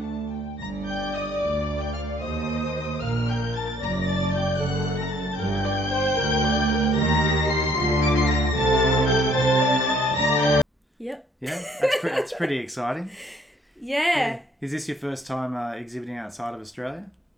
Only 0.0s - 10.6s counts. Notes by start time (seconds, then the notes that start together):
Already playing: D2 A3 D4
0.04 A5
0.32 G5
0.58 G1 G2 D5 A#5 A#6
0.86 G5 G6
1.12 D#5 D#6
1.39 D2 D5 D6
1.79 G5 G6
1.93 F5 F6
2.19 D#2 C5 D#5 D#6
3.00 A#1 A#2 A#4 F5 F6
3.28 G5 G6
3.56 A5 A6
3.80 F#1 F#2 D5 A#5 A#6
4.07 A5 A6
4.33 G5 G6
4.58 F#1 F#2 A4 F#5 F#6
4.98 A#6
5.02 A#5
5.11 A5 A6
5.36 G1 G2 A#4 G5 G6
5.65 D5
5.90 C5
6.15 D2 A#4
6.43 D5
6.70 A#4
6.96 D#2 D#3 G4 A#5 A#6
7.49 C6 C7
7.76 D2 D3 F4
8.02 D6 D7
8.16 C6 C7
8.28 A#5 A#6
8.55 C2 C3 A4 A5 A6
9.07 G5 G6
9.34 C2 C3 C5 A5 A6
9.61 D5
9.88 D#5
10.15 D2 D3 D5 A#5 A#6
10.41 G5 G6